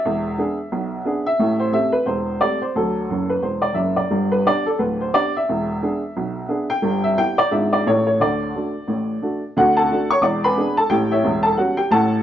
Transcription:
X:1
M:4/4
L:1/8
Q:"Swing" 1/4=177
K:Em
V:1 name="Upright piano"
e6- e e- | e c e B c2 d c | A3 B c d e d- | d B d A B c d e- |
e6- e g- | [K:D] g e g d e d c c | d6- d z | [Ff] [Afa]2 [cc'] [dd'] [B^gb]2 [Aa] |
[Gg] [Ece]2 [Aa] [Ff] [Gg] [Afa]2 |]
V:2 name="Upright piano" clef=bass
[E,,,E,,]2 [B,D^G]2 [B,,,B,,]2 [B,DG]2 | [A,,,A,,]2 [A,CG]2 [E,,,E,,]2 [A,CG]2 | [D,,F,]2 [F,,,F,,]2 [E,,,E,,]2 [F,,,F,,]2 | [G,,,G,,]2 [B,DG]2 [D,,,D,,]2 [B,DG]2 |
[E,,,E,,]2 [B,D^G]2 [B,,,B,,]2 [B,DG]2 | [K:D] [G,,,G,,]2 [B,EG]2 [^G,,,^G,,B,D^E]2 [A,,,A,,A,=E]2 | [D,,D,]2 [A,DF]2 [A,,,A,,]2 [A,DF]2 | [D,,D,]2 [A,DF]2 [E,,,E,,]2 [^G,B,D]2 |
[A,,,A,,]2 [E,,,E,,]2 [G,B,C]2 [A,,,A,,]2 |]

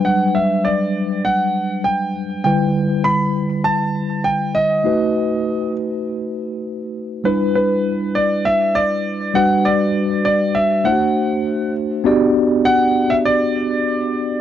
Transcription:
X:1
M:4/4
L:1/16
Q:1/4=100
K:G
V:1 name="Grand piano"
f2 e2 d4 f4 g4 | g4 b4 a4 g2 ^d2- | ^d6 z8 z2 | B2 B4 d2 e2 d4 f2 |
d4 d2 e2 f6 z2 | z4 f3 e d8 |]
V:2 name="Tine electric piano"
[F,G,DB]12- [F,G,DB]2 z2 | [D,G,EB]16 | [A,^DFB]16 | [G,DEB]12- [G,DEB]2 [G,DFB]2- |
[G,DFB]8 [A,DEFc]8 | [B,DFGd]16 |]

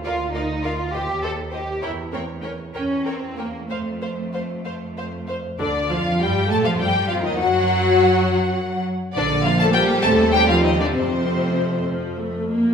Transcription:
X:1
M:6/8
L:1/16
Q:3/8=66
K:Fmix
V:1 name="Violin section"
f2 f2 f2 e2 e2 e2 | g2 g2 g2 g2 g2 g2 | f2 f2 f2 f2 f2 f2 | d2 f2 g2 a f g2 f e |
_g8- g2 z2 | d2 f a g2 a2 g f e d | c6 z6 |]
V:2 name="Violin section"
d2 d2 d2 c2 c2 c2 | ^c2 c2 c2 c2 c2 c2 | c2 c2 c2 c2 c2 c2 | D2 F2 G2 A F G2 F E |
_G8- G2 z2 | D2 F A G2 A2 G F E D | C6 z6 |]
V:3 name="Viola section"
B2 B2 B2 G2 G2 G2 | B2 B2 B2 B2 B2 B2 | c2 c2 c2 c2 c2 c2 | D,2 F,2 G,2 A, F, G,2 F, E, |
_G,8- G,2 z2 | z2 [F,B,]4 [G,C]2 [G,C]4 | z2 [F,A,]4 F,2 A,2 B,2 |]
V:4 name="Cello section" clef=bass
F2 E2 F2 G2 A2 G2 | =E2 C2 ^C2 C2 =C2 B,2 | A,8- A,2 z2 | D,2 F,2 G,2 A, F, G,2 F, E, |
_G,8- G,2 z2 | D,2 F, A, G,2 A,2 G, F, E, D, | C,6 z6 |]
V:5 name="Double bass section" clef=bass
D,,6 E,,6 | =E,,6 E,,6 | F,,6 F,,6 | D,,2 F,,2 G,,2 A,, F,, G,,2 F,, E,, |
_G,,8- G,,2 z2 | B,,,6 E,,6 | F,,6 F,,6 |]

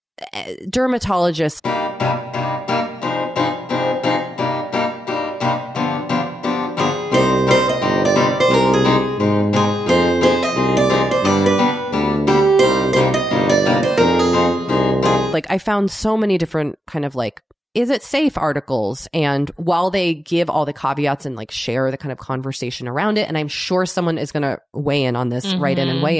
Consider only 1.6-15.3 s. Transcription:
X:1
M:4/4
L:1/16
Q:"Swing" 1/4=175
K:Cm
V:1 name="Steel-string acoustic guitar"
z16 | z16 | z16 | z12 A4 |
c4 c2 e4 d4 c2 | B2 A6 z4 A4 | c4 c2 e4 d4 c2 | d2 =B6 z4 G4 |
c4 c2 e4 d4 c2 | B2 A6 z4 A4 |]
V:2 name="Steel-string acoustic guitar"
[G,,C,G,B,EG]2 z2 [G,,C,G,B,EG] z3 [G,,C,G,B,EG]2 z2 [G,,C,G,B,EG] z3 | [G,,C,F,CEA]2 z2 [G,,C,F,CEA] z3 [G,,C,F,CEA]2 z2 [G,,C,F,CEA] z3 | [G,,C,G,B,EG]2 z2 [G,,C,G,B,EG] z3 [G,,C,G,B,EG]2 z2 [G,,C,G,B,EG] z3 | [G,,D,F,=B,DG]2 z2 [G,,D,F,B,DG] z3 [G,,D,F,B,DG]2 z2 [G,,D,F,B,DG] z3 |
[C,G,CEGd]2 z2 [C,G,CEGd] z3 [C,G,CEGd]2 z2 [C,G,CEGd] z3 | [C,A,CEG]2 z2 [C,A,CEG] z3 [C,A,CEG]2 z2 [C,A,CEG] z3 | [F,CEA]2 z2 [F,CEA] z3 [F,CEA]2 z2 [F,CEA] z3 | [D,G,=B,DG]2 z2 [D,G,B,DG] z3 [D,G,B,DG]2 z2 [D,G,B,DG] z3 |
[C,G,B,EG]2 z2 [C,G,B,EG] z3 [C,G,B,EG]2 z2 [C,G,B,EG] z3 | [F,CEA]2 z2 [F,CEA] z3 [F,CEA]2 z2 [F,CEA] z3 |]
V:3 name="Tuba" clef=bass
z16 | z16 | z16 | z16 |
C,,8 G,,,8 | C,,8 A,,8 | F,,8 C,,8 | G,,4 z4 D,,8 |
C,,8 G,,,8 | F,,8 C,,8 |]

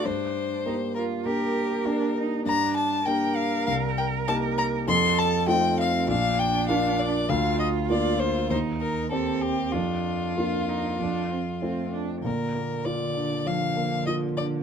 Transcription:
X:1
M:4/4
L:1/8
Q:1/4=99
K:Gm
V:1 name="Violin"
c3 B B3 z | [K:Bb] b a g f f g a b | c' a g f f g f d | f e d c c B A G |
F6- F z | B2 d2 f2 e d |]
V:2 name="Cello"
D2 E F G2 D E | [K:Bb] D2 B6 | A2 C2 D4 | F4 E2 C2 |
D2 F E D C C D | D,8 |]
V:3 name="Grand piano"
G,,2 [B,DG]2 [B,DG]2 [B,DG]2 | [K:Bb] G,,2 [B,DG]2 C,,2 [B,EG]2 | F,,2 [A,EF]2 B,,,2 [B,DF]2 | D,,2 [B,DF]2 E,,2 [B,CG]2 |
F,,2 [B,DF]2 F,,2 [A,CF]2 | B,, B, F D F, B, F D |]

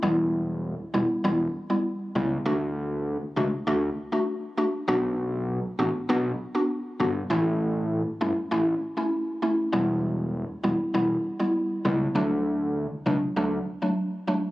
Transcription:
X:1
M:4/4
L:1/16
Q:1/4=99
K:Edor
V:1 name="Synth pluck"
[G,B,E]4 z2 [G,B,E] z [G,B,E] z2 [G,B,E] z2 [G,B,E] z | [A,DF]4 z2 [A,DF] z [A,DF] z2 [A,DF] z2 [A,DF] z | [B,DF]4 z2 [B,DF] z [B,DF] z2 [B,DF] z2 [B,DF] z | [A,CE]4 z2 [A,CE] z [A,CE] z2 [A,CE] z2 [A,CE] z |
[G,B,E]4 z2 [G,B,E] z [G,B,E] z2 [G,B,E] z2 [G,B,E] z | [F,A,D]4 z2 [F,A,D] z [F,A,D] z2 [F,A,D] z2 [F,A,D] z |]
V:2 name="Analog synth bass" clef=bass
E,,,4- E,,, z E,,, z E,,,2 z4 C,,2 | D,,4- D,, z C,, z D,,2 z6 | B,,,4- B,,, z A,,, z B,,,2 z4 G,,,2 | A,,,4- A,,, z G,,, z A,,,2 z6 |
E,,,4- E,,, z E,,, z E,,,2 z4 C,,2 | D,,4- D,, z C,, z D,,2 z6 |]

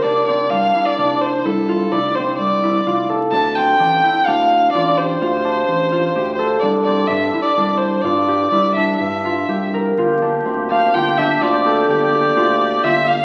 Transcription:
X:1
M:7/4
L:1/16
Q:1/4=127
K:Gdor
V:1 name="Violin"
d2 d2 f3 d3 c2 A4 d2 c2 d6 z2 | a2 g6 f4 d2 c12 c2 | d2 d2 e3 d3 c2 d4 d2 e2 e6 z2 | z6 f2 g2 e2 d4 d8 e2 f2 |]
V:2 name="Harp"
D2 C2 D2 E2 D4 E2 F2 E2 C4 E2 F2 A2 | D2 C2 D2 E2 D4 F2 G2 F2 D4 F2 G2 A2 | D2 C2 D2 E2 D4 F2 G2 E2 D4 F2 G2 B2 | F2 D2 C2 D2 F2 D2 F2 A2 G2 G2 F4 F4 |]
V:3 name="Woodwind section"
z24 z4 | z24 z4 | z24 z4 | [F,B,G]24- [F,B,G]4 |]
V:4 name="Sub bass" clef=bass
F,,,4 C,,2 z2 F,,,4 C,,4 F,,,4 C,,4 F,,,4 | D,,4 A,,,2 z2 D,,4 A,,,4 D,,4 A,,,4 D,,4 | C,,4 G,,2 z2 C,,4 G,,4 C,,4 G,,4 C,,4 | G,,,4 D,,4 G,,,4 D,,4 G,,,4 D,,4 G,,,4 |]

